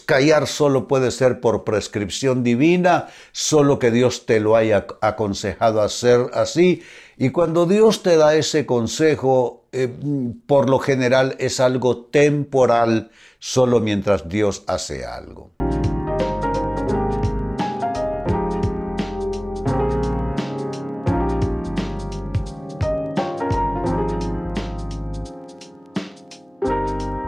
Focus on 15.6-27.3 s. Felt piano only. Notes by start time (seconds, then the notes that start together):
Already playing: D#3 G3 C#4 F4
16.07 G4 D#5
16.20 D#4 C5
16.43 C#4 A#4
16.55 D#4 C5
16.76 C#4 A#4
16.87 C3 G#3
16.92 A#3 G4
17.60 G#5
17.82 F5
17.95 D#5
18.26 F3 G#3
18.31 D#4 G4
19.65 C#3 A#3
19.70 C4 G4
19.79 G#4
21.06 F3 C#4
21.11 D#4 F4
21.20 G4
22.82 D#5
23.17 F4 C#5 G5
23.40 C#4 A#4
23.54 A#5
23.75 F4
23.84 F3 C4
23.89 D#4 G4
23.98 G#4
26.62 G3 C4
26.67 D#4 A#4